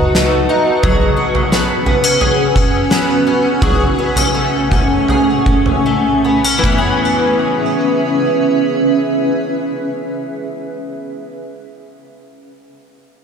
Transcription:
0.00 0.46 C#2 medium
0.00 0.83 F#3 medium
0.00 0.14 A3 medium
0.00 0.48 D#4 soft
0.00 0.83 F#4 medium
0.00 3.58 B4 medium
0.00 6.60 F#5 medium
0.00 0.80 A5 medium
0.00 0.80 D#6 medium
0.15 0.90 A3 medium
0.15 snare medium
0.49 0.90 D#4 medium
0.83 3.62 F#3 medium
0.83 3.59 C#4 medium
0.83 2.20 G#4 medium
0.83 6.60 G#5 medium
0.83 3.59 E6 medium
0.83 kick loud
0.83 floor tom medium
1.17 1.86 C#4 medium
1.35 floor tom medium
1.52 1.85 B3 medium
1.52 snare medium
1.86 2.04 B3 medium
1.86 floor tom medium
2.04 2.55 C#4 soft
2.21 3.63 G#4 medium
2.21 floor tom medium
2.56 3.26 C#4 medium
2.56 kick medium
2.90 3.69 B3 medium
2.90 snare loud
3.27 3.98 C#4 soft
3.61 6.58 F#3 medium
3.61 6.61 A3 medium
3.61 6.61 C#4 medium
3.61 5.09 G#4 medium
3.61 6.60 C#6 medium
3.61 kick loud
3.61 floor tom medium
3.99 4.17 B3 soft
4.16 4.71 C#4 soft
4.16 floor tom medium
4.35 5.84 A3 medium
4.71 5.46 C#4 soft
4.71 kick medium
4.71 floor tom medium
5.08 6.78 G#4 medium
5.08 floor tom medium
5.46 6.24 C#4 soft
5.46 kick medium
5.66 floor tom medium
5.86 6.66 A3 soft
6.25 6.44 B3 soft
6.44 6.71 C#4 soft
6.58 11.31 E3 medium
6.62 11.36 B3 medium
6.62 10.60 C#4 medium
6.62 10.60 G#4 medium
6.62 10.60 B4 medium
6.62 10.60 E5 medium
6.62 kick medium
6.62 ride medium
6.72 11.39 C#4 medium
6.78 11.42 G#4 medium

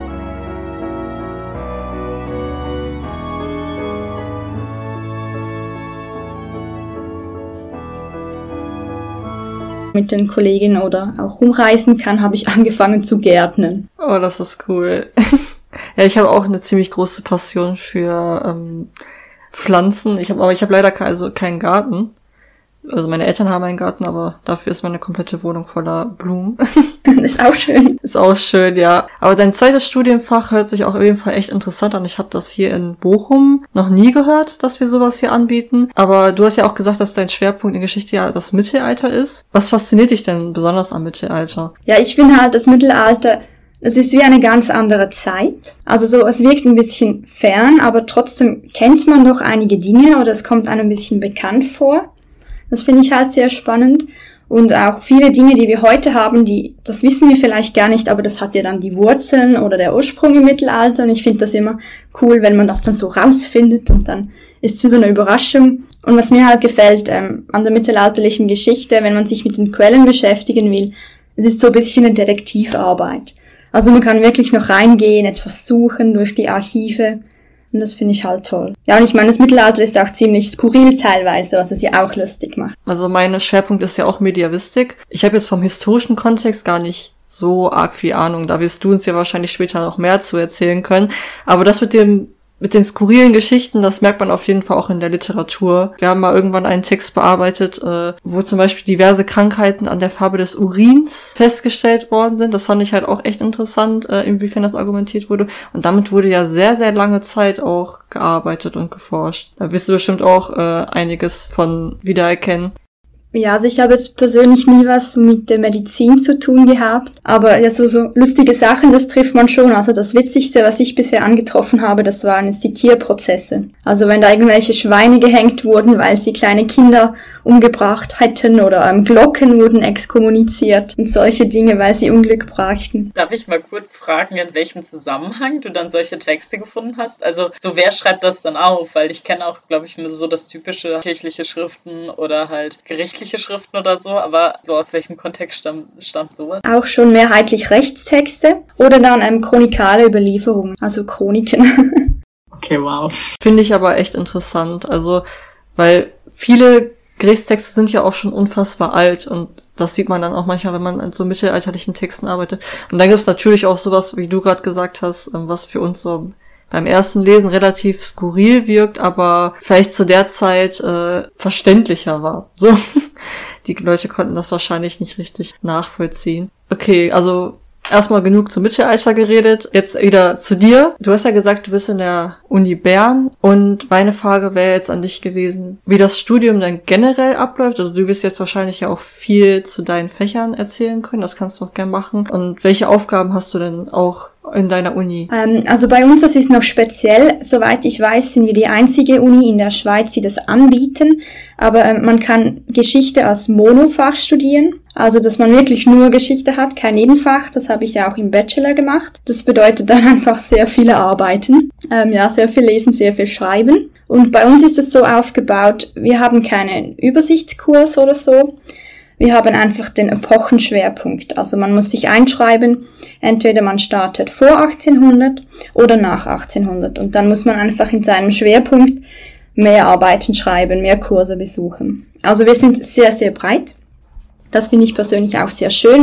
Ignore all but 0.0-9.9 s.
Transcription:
0.00 0.82 C#2 soft
0.00 1.59 C#2 soft
0.00 0.81 C#3 soft
0.00 0.81 A#3 soft
0.00 0.47 E4 soft
0.00 0.47 F#4 soft
0.07 0.45 F#2 soft
0.07 0.80 C#4 soft
0.07 1.53 E4 soft
0.07 1.53 A#4 soft
0.07 0.44 C#5 soft
0.07 1.19 E5 medium
0.07 0.82 E6 soft
0.44 0.80 E4 soft
0.44 0.79 F#4 soft
0.44 1.53 A#4 medium
0.81 1.54 A#1 soft
0.81 1.54 A#2 soft
0.81 1.15 A#3 soft
0.81 1.54 C#4 soft
0.81 1.16 E4 soft
0.81 1.16 F#4 soft
0.81 1.55 E6 soft
1.20 1.53 E4 soft
1.20 1.53 F#4 soft
1.54 1.91 B1 medium
1.54 2.28 B1 soft
1.54 2.29 B2 medium
1.54 2.24 B3 soft
1.54 2.26 D4 soft
1.54 2.26 B4 soft
1.54 2.27 B4 medium
1.54 2.06 D5 medium
1.54 2.25 D6 soft
1.91 2.24 D4 soft
1.91 2.25 F#4 medium
2.12 2.30 E5 medium
2.26 3.04 D2 soft
2.26 3.05 D2 soft
2.26 2.62 B3 soft
2.26 3.04 B3 soft
2.26 2.62 D4 soft
2.26 3.03 D4 medium
2.26 2.62 F#4 soft
2.26 3.03 B4 soft
2.26 2.66 C#5 soft
2.26 3.05 F#5 medium
2.26 2.75 D6 medium
2.65 3.00 D4 soft
2.65 3.01 F#4 soft
2.65 3.05 B4 medium
3.03 3.79 E1 medium
3.03 3.41 E2 medium
3.03 3.80 E2 soft
3.03 4.39 G#3 medium
3.03 4.54 D4 medium
3.03 4.58 G#4 soft
3.03 3.43 G#4 soft
3.03 4.16 C#6 medium
3.03 4.54 D6 medium
3.40 3.75 D4 soft
3.40 3.75 G#4 soft
3.40 3.80 A4 medium
3.77 4.56 G#1 soft
3.77 4.56 G#2 soft
3.77 4.13 B3 soft
3.77 4.14 D4 soft
3.77 4.14 G#4 soft
3.77 4.58 B4 soft
4.17 4.53 D4 soft
4.17 4.53 G#4 soft
4.17 4.57 B5 medium
4.54 6.94 A1 soft
4.54 4.95 A2 soft
4.54 6.94 A2 soft
4.54 7.35 A3 soft
4.54 7.48 C#4 soft
4.54 7.48 A4 soft
4.54 7.33 C#5 medium
4.54 6.32 A5 medium
4.54 7.36 C#6 soft
4.95 5.32 E4 soft
4.95 5.32 A4 soft
5.34 5.71 C#4 soft
5.34 5.71 E4 soft
5.34 5.71 A4 soft
5.76 6.12 E4 soft
5.76 6.12 A4 soft
6.15 6.54 E2 soft
6.38 6.56 G5 soft
6.54 6.90 E4 soft
6.54 6.90 A4 soft
6.54 6.75 F#5 soft
6.77 6.96 E5 soft
6.94 7.51 F#1 soft
6.94 7.51 F#2 soft
6.94 7.31 C#4 soft
6.94 7.31 E4 soft
6.94 7.31 A4 soft
6.94 7.15 C#5 soft
7.17 7.36 D5 soft
7.34 7.69 E4 soft
7.34 7.69 A4 soft
7.34 7.54 C#5 soft
7.58 7.75 D5 soft
7.71 8.45 E1 soft
7.71 8.45 E2 soft
7.71 8.10 E2 soft
7.71 8.09 B3 soft
7.71 8.44 D4 soft
7.71 8.44 B4 soft
7.71 8.30 E5 medium
7.71 8.10 D6 soft
8.09 8.47 B3 soft
8.09 8.46 B4 soft
8.09 8.49 D6 soft
8.14 8.47 E4 soft
8.32 8.50 F#5 soft
8.48 9.23 G#1 soft
8.48 9.23 G#2 soft
8.48 8.84 B3 soft
8.48 9.21 D4 soft
8.48 8.84 D4 soft
8.48 9.22 B4 soft
8.48 9.23 G#5 medium
8.48 8.86 D6 soft
8.52 8.85 E4 soft
8.52 8.84 B4 soft
8.85 9.22 B3 soft
8.85 9.23 D6 soft
8.89 9.21 E4 soft
8.89 9.21 B4 soft
9.22 9.94 A1 soft
9.22 9.94 A2 soft
9.22 9.59 A2 soft
9.22 9.59 A3 soft
9.22 9.92 E4 soft
9.22 9.94 E4 soft
9.22 9.94 A4 soft
9.22 9.71 C#6 medium
9.22 9.59 E6 soft
9.60 9.94 A3 soft
9.60 9.93 E4 soft
9.60 9.93 A4 soft
9.60 9.94 E6 soft
9.71 9.94 B5 medium

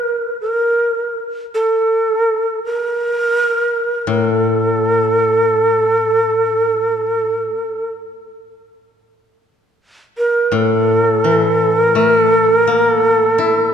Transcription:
0.00 0.35 A4 soft
0.00 0.36 A#4 medium
0.41 1.18 A#4 medium
1.54 2.60 A4 medium
2.65 4.10 A#4 medium
4.07 7.45 A2 soft
4.07 4.22 A#4 medium
4.22 7.90 A4 medium
10.18 10.57 A#4 medium
10.52 13.74 A2 soft
10.52 11.87 A4 medium
11.24 13.74 E3 soft
11.87 12.14 A#4 medium
11.95 13.74 A3 soft
12.14 12.60 A4 medium
12.60 12.87 A#4 medium
12.67 13.74 A#3 soft
12.87 13.74 A4 medium
13.38 13.74 E4 soft

